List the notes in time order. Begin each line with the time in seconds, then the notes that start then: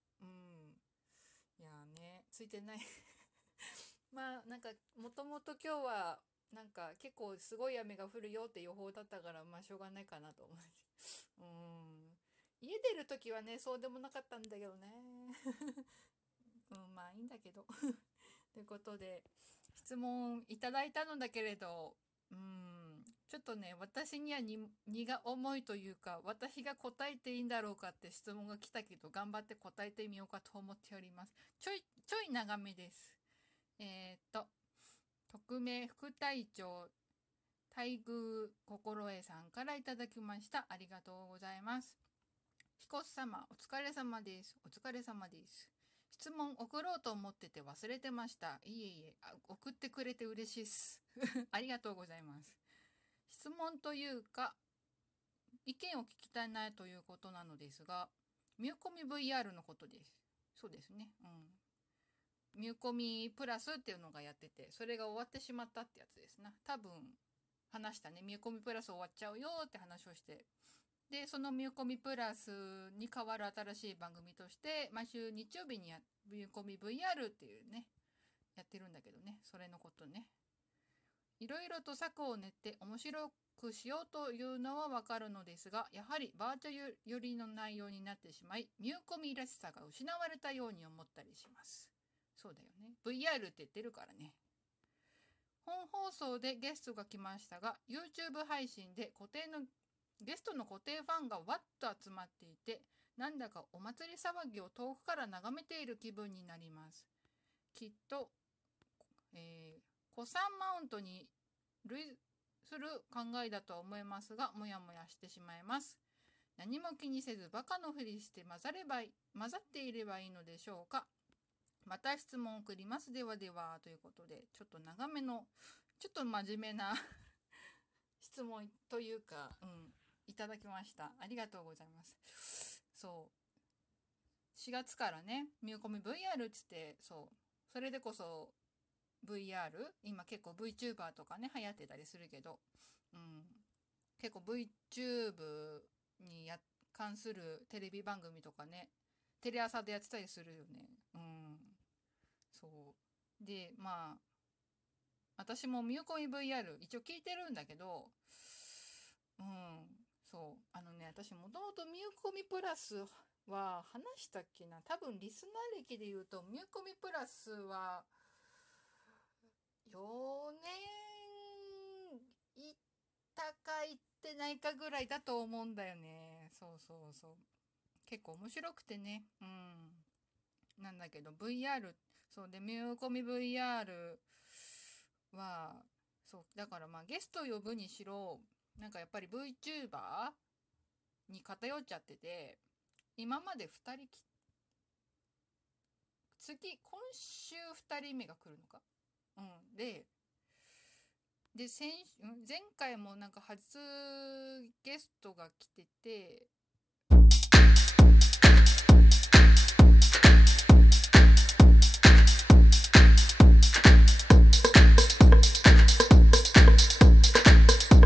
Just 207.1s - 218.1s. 207.31 open hi-hat
207.43 closed hi-hat
207.54 kick, clap, closed hi-hat
207.76 open hi-hat
207.88 closed hi-hat
207.99 kick, closed hi-hat
208.21 open hi-hat
208.33 closed hi-hat
208.44 kick, clap, closed hi-hat
208.56 clap
208.66 open hi-hat
208.78 closed hi-hat
208.89 kick, closed hi-hat
209.11 open hi-hat
209.23 closed hi-hat
209.34 kick, clap, closed hi-hat
209.57 open hi-hat
209.68 closed hi-hat
209.79 kick, closed hi-hat
210.02 open hi-hat
210.13 clap, closed hi-hat
210.24 kick, clap, closed hi-hat
210.47 open hi-hat
210.59 closed hi-hat
210.69 kick, closed hi-hat
210.92 open hi-hat
211.04 closed hi-hat
211.15 kick, clap, closed hi-hat
211.37 open hi-hat
211.49 closed hi-hat
211.60 kick, closed hi-hat
211.82 open hi-hat
211.94 closed hi-hat
212.05 kick, clap, closed hi-hat
212.17 clap
212.27 open hi-hat
212.39 closed hi-hat
212.50 kick, closed hi-hat
212.72 open hi-hat
212.84 closed hi-hat
212.95 kick, clap, closed hi-hat
213.18 open hi-hat
213.29 closed hi-hat
213.40 kick, closed hi-hat
213.63 open hi-hat
213.74 clap, closed hi-hat
213.85 kick, clap, closed hi-hat
214.08 open hi-hat
214.19 closed hi-hat
214.30 kick, cross-stick, closed hi-hat, tambourine
214.53 open hi-hat, tambourine
214.65 cross-stick, closed hi-hat, tambourine
214.75 kick, clap, closed hi-hat, tambourine
214.98 cross-stick, open hi-hat, tambourine
215.10 closed hi-hat, tambourine
215.21 kick, closed hi-hat, tambourine
215.32 cross-stick
215.43 open hi-hat, tambourine
215.55 closed hi-hat, tambourine
215.66 kick, cross-stick, clap, closed hi-hat, tambourine
215.77 clap
215.88 open hi-hat, tambourine
216.00 cross-stick, closed hi-hat, tambourine
216.11 kick, closed hi-hat, tambourine
216.33 cross-stick, open hi-hat, tambourine
216.45 closed hi-hat, tambourine
216.56 kick, clap, closed hi-hat, tambourine
216.68 cross-stick
216.78 open hi-hat, tambourine
216.90 closed hi-hat, tambourine
217.01 kick, cross-stick, closed hi-hat, tambourine
217.24 open hi-hat, tambourine
217.35 cross-stick, clap, closed hi-hat, tambourine
217.46 kick, clap, closed hi-hat, tambourine
217.69 cross-stick, open hi-hat, tambourine
217.80 closed hi-hat, tambourine
217.91 kick, closed hi-hat, tambourine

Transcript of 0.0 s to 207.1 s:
うん。いやね、ついてない。まあ、なんか、もともと今日は、なんか結構すごい雨が降るよって予報だったから、まあしょうがないかなと思って。うん。家出るときはね、そうでもなかったんだけどね。うん、まあいいんだけど。ということで、質問いただいたのだけれど、うん、ちょっとね、私には荷が重いというか、私が答えていいんだろうかって質問が来たけど、頑張って答えてみようかと思っております。ちょい、ちょい長めです。えーっと、匿名副隊長、待遇心得さんからいただきました。ありがとうございます。彦様、お疲れ様です。お疲れ様です。質問送ろうと思ってて忘れてました。いえいえ、あ送ってくれて嬉しいっす。ありがとうございます。質問というか、意見を聞きたいなということなのですが、ミューコミ VR のことです。そうですね。うん。ミューコミプラスっていうのがやってて、それが終わってしまったってやつですな。多分、話したね。ミューコミプラス終わっちゃうよって話をして。で、そのミューコミプラスに代わる新しい番組として、毎週日曜日にや、ミューコミ VR っていうね、やってるんだけどね。それのことね。いろいろと策を練って面白くしようというのはわかるのですが、やはりバーチャル寄りの内容になってしまい、ミューコミらしさが失われたように思ったりします。そうだよね。VR って言ってるからね。本放送でゲストが来ましたが、YouTube 配信で固定の ゲストの固定ファンがわっと集まっていて、なんだかお祭り騒ぎを遠くから眺めている気分になります。きっと、えー、古参マウントに類する考えだとは思いますが、もやもやしてしまいます。何も気にせずバカのふりして混ざれば混ざっていればいいのでしょうか。また質問を送ります。ではでは、ということで、ちょっと長めの、ちょっと真面目な質問というか、うん、いただきました。ありがとうございます。そう。4月からね、ミューコミ VR っつって、そう。それでこそ VR、今結構 VTuber とかね、流行ってたりするけど、うん。結構 VTube にや、関するテレビ番組とかね、テレ朝でやってたりするよね。うん。そう。で、まあ、私もミューコミ VR 一応聞いてるんだけど、うん。そう。あのね、私もともとミューコミプラスは話したっけな？多分リスナー歴で言うと、ミューコミプラスは、4年 行ったか行ってないかぐらいだと思うんだよね。そうそうそう。結構面白くてね。うん。なんだけど、VR、そうで、ミューコミ VR は、そう、だからまあゲスト呼ぶにしろ、なんかやっぱり VTuber に偏っちゃってて、今まで2人き、次、今週2人目が来るのか？うん。で、で、先、前回もなんか初ゲストが来てて、